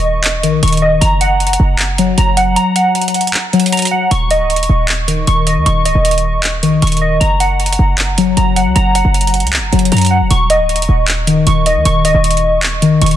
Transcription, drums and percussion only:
0.24 clap, closed hi-hat
0.43 closed hi-hat
0.63 closed hi-hat
0.68 closed hi-hat
0.72 closed hi-hat
0.77 closed hi-hat
1.02 closed hi-hat
1.21 closed hi-hat
1.40 closed hi-hat
1.47 closed hi-hat
1.53 closed hi-hat
1.79 clap, closed hi-hat
1.98 closed hi-hat
2.18 closed hi-hat
2.37 closed hi-hat
2.56 closed hi-hat
2.76 closed hi-hat
2.95 closed hi-hat
3.02 closed hi-hat
3.08 closed hi-hat
3.14 closed hi-hat
3.21 closed hi-hat
3.27 closed hi-hat
3.34 clap, closed hi-hat
3.53 closed hi-hat
3.60 closed hi-hat
3.66 closed hi-hat
3.72 closed hi-hat
3.77 closed hi-hat
3.79 closed hi-hat
3.82 closed hi-hat
3.85 closed hi-hat
3.87 closed hi-hat
4.11 closed hi-hat
4.31 closed hi-hat
4.50 closed hi-hat
4.56 closed hi-hat
4.63 closed hi-hat
4.89 clap, closed hi-hat
5.08 closed hi-hat
5.27 closed hi-hat
5.47 closed hi-hat
5.66 closed hi-hat
5.86 closed hi-hat
6.05 closed hi-hat
6.11 closed hi-hat
6.18 closed hi-hat
6.44 clap, closed hi-hat
6.63 closed hi-hat
6.82 closed hi-hat
6.87 closed hi-hat
6.92 closed hi-hat
6.97 closed hi-hat
7.21 closed hi-hat
7.40 closed hi-hat
7.60 closed hi-hat
7.66 closed hi-hat
7.73 closed hi-hat
7.98 clap, closed hi-hat
8.18 closed hi-hat
8.37 closed hi-hat
8.56 closed hi-hat
8.76 closed hi-hat
8.95 closed hi-hat
9.14 closed hi-hat
9.21 closed hi-hat
9.27 closed hi-hat
9.34 closed hi-hat
9.40 closed hi-hat
9.47 closed hi-hat
9.53 clap, closed hi-hat
9.73 closed hi-hat
9.79 closed hi-hat
9.85 closed hi-hat
9.92 closed hi-hat
9.97 closed hi-hat
9.98 closed hi-hat
10.01 closed hi-hat
10.05 closed hi-hat
10.06 closed hi-hat
10.31 closed hi-hat
10.50 closed hi-hat
10.69 closed hi-hat
10.76 closed hi-hat
10.82 closed hi-hat
11.08 clap, closed hi-hat
11.27 closed hi-hat
11.47 closed hi-hat
11.66 closed hi-hat
11.85 closed hi-hat
12.05 closed hi-hat
12.24 closed hi-hat
12.31 closed hi-hat
12.37 closed hi-hat
12.63 clap, closed hi-hat
12.82 closed hi-hat
13.02 closed hi-hat
13.06 closed hi-hat
13.11 closed hi-hat

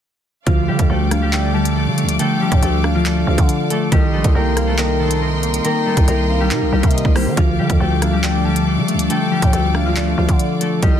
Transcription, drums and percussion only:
0.47 kick, closed hi-hat
0.79 kick, closed hi-hat
1.11 cross-stick, closed hi-hat
1.33 clap, closed hi-hat
1.65 closed hi-hat
1.98 closed hi-hat
2.09 closed hi-hat
2.19 closed hi-hat
2.52 kick, closed hi-hat
2.63 closed hi-hat
2.84 cross-stick
3.06 clap, closed hi-hat
3.38 kick, closed hi-hat
3.49 closed hi-hat
3.70 closed hi-hat
3.92 kick, closed hi-hat
4.24 kick, closed hi-hat
4.57 cross-stick, closed hi-hat
4.78 clap, closed hi-hat
5.11 closed hi-hat
5.43 closed hi-hat
5.54 closed hi-hat
5.65 closed hi-hat
5.97 kick, closed hi-hat
6.08 closed hi-hat
6.51 clap, closed hi-hat
6.83 kick, closed hi-hat
6.91 closed hi-hat
6.98 closed hi-hat
7.05 kick
7.16 cross-stick, open hi-hat
7.37 kick, closed hi-hat
7.70 kick, closed hi-hat
8.02 cross-stick, closed hi-hat
8.24 clap, closed hi-hat
8.56 closed hi-hat
8.88 closed hi-hat
8.99 closed hi-hat
9.10 closed hi-hat
9.42 kick, closed hi-hat
9.53 closed hi-hat
9.75 cross-stick
9.96 clap, closed hi-hat
10.29 kick, closed hi-hat
10.39 closed hi-hat
10.61 closed hi-hat
10.83 kick, closed hi-hat

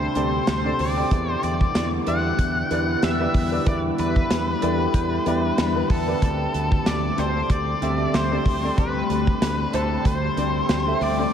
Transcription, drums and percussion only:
0.15 closed hi-hat
0.47 snare, closed hi-hat
0.79 open hi-hat
1.11 kick, closed hi-hat
1.43 closed hi-hat
1.61 kick
1.75 snare, closed hi-hat
2.07 closed hi-hat
2.39 kick, closed hi-hat
2.71 closed hi-hat
3.02 snare, closed hi-hat
3.34 kick, open hi-hat
3.66 kick, closed hi-hat
3.98 closed hi-hat
4.16 kick
4.31 snare, closed hi-hat
4.62 closed hi-hat
4.94 kick, closed hi-hat
5.26 closed hi-hat
5.58 snare, closed hi-hat
5.90 kick, open hi-hat
6.22 kick, closed hi-hat
6.54 closed hi-hat
6.72 kick
6.86 snare, closed hi-hat
7.18 closed hi-hat
7.50 kick, closed hi-hat
7.82 closed hi-hat
8.14 snare, closed hi-hat
8.46 kick, open hi-hat
8.78 kick, closed hi-hat
9.10 closed hi-hat
9.27 kick
9.42 snare, closed hi-hat
9.73 closed hi-hat
10.05 kick, closed hi-hat
10.37 closed hi-hat
10.69 snare, closed hi-hat
11.01 open hi-hat

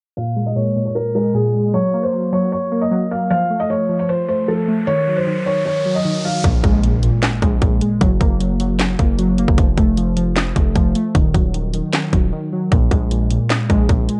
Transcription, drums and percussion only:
6.44 kick, closed hi-hat
6.64 kick, closed hi-hat
6.83 closed hi-hat
7.03 closed hi-hat
7.23 snare, clap, closed hi-hat
7.42 kick, closed hi-hat
7.62 kick, closed hi-hat
7.81 closed hi-hat
8.01 kick, closed hi-hat
8.21 kick, closed hi-hat
8.40 closed hi-hat
8.60 closed hi-hat
8.79 snare, clap, closed hi-hat
8.99 kick, closed hi-hat
9.19 closed hi-hat
9.38 closed hi-hat
9.48 kick
9.58 kick, closed hi-hat
9.78 kick, closed hi-hat
9.97 closed hi-hat
10.17 closed hi-hat
10.36 snare, clap, closed hi-hat
10.56 kick, closed hi-hat
10.75 kick, closed hi-hat
10.95 closed hi-hat
11.15 kick, closed hi-hat
11.34 kick, closed hi-hat
11.54 closed hi-hat
11.74 closed hi-hat
11.93 snare, clap, closed hi-hat
12.13 kick, closed hi-hat
12.72 kick, closed hi-hat
12.91 kick, closed hi-hat
13.11 closed hi-hat
13.31 closed hi-hat
13.50 snare, clap, closed hi-hat
13.70 kick, closed hi-hat
13.89 kick, closed hi-hat
14.09 closed hi-hat

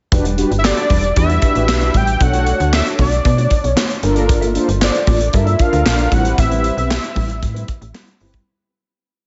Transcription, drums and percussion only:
0.12 kick, closed hi-hat
0.25 closed hi-hat
0.38 closed hi-hat
0.52 closed hi-hat
0.65 snare, clap
0.78 closed hi-hat
0.90 kick, open hi-hat
1.03 closed hi-hat
1.16 kick, closed hi-hat
1.30 closed hi-hat
1.42 kick, closed hi-hat
1.55 closed hi-hat
1.69 snare, clap
1.81 closed hi-hat
1.94 kick, closed hi-hat
2.07 closed hi-hat
2.20 kick, closed hi-hat
2.33 closed hi-hat
2.46 closed hi-hat
2.60 closed hi-hat
2.73 snare, clap
2.86 closed hi-hat
2.99 kick, open hi-hat
3.12 closed hi-hat
3.25 kick, closed hi-hat
3.38 closed hi-hat
3.50 kick, closed hi-hat
3.64 closed hi-hat
3.77 snare, clap
3.90 closed hi-hat
4.03 closed hi-hat
4.16 closed hi-hat
4.29 kick, closed hi-hat
4.42 closed hi-hat
4.55 closed hi-hat
4.69 closed hi-hat
4.82 snare, clap
4.95 closed hi-hat
5.07 kick, open hi-hat
5.21 closed hi-hat
5.33 kick, closed hi-hat
5.47 closed hi-hat
5.59 kick, closed hi-hat
5.73 closed hi-hat
5.86 snare, clap
5.99 closed hi-hat
6.12 kick, closed hi-hat
6.25 closed hi-hat
6.38 kick, closed hi-hat
6.51 closed hi-hat
6.64 closed hi-hat
6.78 closed hi-hat
6.91 snare, clap
7.04 closed hi-hat
7.16 kick, open hi-hat
7.30 closed hi-hat
7.43 kick, closed hi-hat
7.56 closed hi-hat
7.68 kick, closed hi-hat
7.82 closed hi-hat
7.95 snare, clap
8.07 closed hi-hat
8.20 open hi-hat
8.34 kick, closed hi-hat

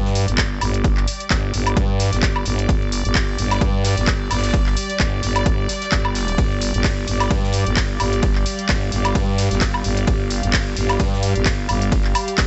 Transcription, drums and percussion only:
0.05 snare
0.15 open hi-hat, ride
0.28 closed hi-hat
0.38 kick, snare, clap, closed hi-hat, ride
0.61 open hi-hat, ride, high woodblock
0.74 closed hi-hat
0.84 kick, closed hi-hat, ride
0.97 clap
1.08 open hi-hat, ride
1.20 closed hi-hat
1.30 kick, snare, clap, closed hi-hat, ride
1.54 snare, open hi-hat, ride
1.66 closed hi-hat, high woodblock
1.77 kick, closed hi-hat, ride
1.99 snare, open hi-hat, ride
2.12 snare, closed hi-hat
2.22 kick, snare, clap, closed hi-hat, ride
2.36 high woodblock
2.45 open hi-hat, ride
2.59 closed hi-hat
2.69 kick, closed hi-hat, ride
2.82 ride
2.92 open hi-hat, ride
3.05 closed hi-hat
3.15 kick, snare, clap, closed hi-hat, open hi-hat
3.28 ride
3.38 open hi-hat, ride
3.50 snare, closed hi-hat, high woodblock
3.61 kick, closed hi-hat, ride
3.84 snare, open hi-hat
3.97 closed hi-hat, ride
4.07 kick, snare, clap, closed hi-hat, ride
4.30 snare, open hi-hat, high woodblock
4.37 snare, open hi-hat
4.43 snare, closed hi-hat, open hi-hat
4.48 snare, open hi-hat
4.54 kick, closed hi-hat, ride
4.66 clap
4.77 open hi-hat, ride
4.90 closed hi-hat
4.99 kick, snare, clap, closed hi-hat, ride
5.23 snare, open hi-hat, ride
5.36 closed hi-hat, high woodblock
5.46 kick, closed hi-hat, ride
5.69 snare, open hi-hat, ride
5.81 snare, closed hi-hat
5.91 kick, snare, clap, closed hi-hat, ride
6.05 high woodblock
6.14 snare, open hi-hat
6.28 closed hi-hat, ride
6.38 kick, closed hi-hat, ride
6.52 ride
6.61 open hi-hat, ride
6.74 closed hi-hat
6.84 kick, snare, clap, closed hi-hat, open hi-hat, ride
6.97 ride
7.07 open hi-hat, ride
7.20 snare, closed hi-hat, high woodblock
7.31 kick, closed hi-hat, ride
7.43 snare
7.52 open hi-hat, ride
7.66 closed hi-hat
7.77 kick, snare, clap, closed hi-hat, ride
8.00 open hi-hat, ride, high woodblock
8.13 closed hi-hat
8.22 kick, closed hi-hat, ride
8.35 clap
8.46 open hi-hat, ride
8.59 closed hi-hat
8.69 kick, snare, clap, closed hi-hat, ride
8.92 snare, open hi-hat, ride
9.05 closed hi-hat, high woodblock
9.15 kick, closed hi-hat, ride
9.38 snare, open hi-hat, ride
9.51 snare, closed hi-hat
9.61 kick, snare, clap, closed hi-hat, ride
9.74 high woodblock
9.84 open hi-hat, ride
9.97 closed hi-hat
10.07 kick, closed hi-hat, ride
10.20 ride
10.30 open hi-hat, ride
10.43 closed hi-hat
10.53 kick, snare, clap, closed hi-hat, open hi-hat, ride
10.66 ride
10.76 open hi-hat, ride
10.89 snare, closed hi-hat, high woodblock
11.00 kick, closed hi-hat, ride
11.13 snare
11.23 open hi-hat, ride
11.36 closed hi-hat
11.46 kick, snare, clap, closed hi-hat, ride
11.69 open hi-hat, ride, high woodblock
11.82 closed hi-hat
11.92 kick, closed hi-hat, ride
12.05 clap
12.15 open hi-hat, ride, high woodblock
12.28 closed hi-hat
12.38 kick, snare, clap, closed hi-hat, ride

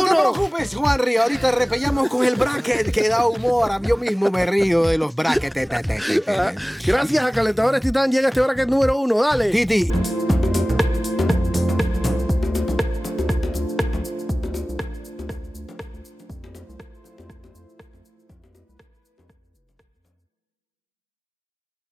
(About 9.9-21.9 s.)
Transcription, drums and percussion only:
9.93 low bongo, high conga, shaker
10.04 open hi-hat, muted conga, shaker
10.20 shaker
10.29 kick, low bongo, high conga, shaker
10.43 high bongo, shaker
10.54 open hi-hat, high bongo, muted conga, shaker
10.69 low conga, shaker
10.79 kick, cross-stick, low bongo, shaker
10.94 muted conga, shaker
11.04 open hi-hat, shaker
11.19 high bongo, low bongo, shaker
11.29 kick, cross-stick, muted conga, high conga, low conga, shaker
11.45 shaker
11.54 open hi-hat, high conga, low conga, shaker
11.69 low bongo, muted conga, shaker
11.79 kick, cross-stick, high conga, shaker
11.94 shaker
12.04 mid tom, open hi-hat, low bongo, muted conga, high conga, low conga, shaker
12.19 shaker
12.29 kick, shaker
12.43 high bongo, shaker
12.55 high bongo, shaker
12.68 low bongo, shaker
12.79 kick, cross-stick, shaker
12.94 shaker
13.04 low bongo, shaker
13.19 high bongo, shaker
13.29 kick, cross-stick, shaker
13.43 high bongo, shaker
13.54 low bongo, shaker
13.69 shaker
13.79 kick, cross-stick, shaker
13.93 low bongo, shaker
14.05 shaker
14.19 shaker
14.29 kick, shaker
14.43 high bongo, low bongo, shaker
14.54 high bongo, shaker
14.69 shaker
14.79 kick, cross-stick, low bongo, shaker
14.94 shaker
15.05 shaker
15.19 high bongo, shaker
15.29 kick, cross-stick, low bongo, shaker
15.44 shaker
15.55 shaker
15.69 low bongo, shaker
15.79 kick, cross-stick, shaker
15.94 shaker
16.05 shaker
16.19 low bongo, shaker
16.29 kick, shaker
16.44 high bongo, shaker
16.55 high bongo, low bongo, shaker
16.70 shaker
16.79 kick, cross-stick, shaker
16.95 shaker
17.04 low bongo, shaker
17.18 high bongo, shaker
17.29 kick, cross-stick, shaker
17.44 high bongo, low bongo, shaker
17.55 shaker
17.69 shaker
17.79 kick, cross-stick, shaker
17.93 low bongo, shaker
18.05 shaker
18.19 shaker
18.29 kick, low bongo, shaker
18.44 high bongo, shaker
18.55 high bongo, shaker
18.69 shaker
18.79 kick, cross-stick, low bongo, shaker
18.94 shaker
19.05 shaker
19.18 high bongo, low bongo, shaker
19.29 kick, cross-stick, shaker
19.44 shaker
19.55 shaker
19.69 low bongo, shaker
19.79 kick, cross-stick, shaker
19.94 shaker
20.05 low bongo, shaker
20.20 shaker

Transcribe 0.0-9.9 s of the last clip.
te uno. preocupes, Juanri. Ahorita repellamos con el bracket que da humor. Yo mismo me río de los brackets. Ah, Gracias a Calentadores Titán llega este bracket número uno. Dale. Titi,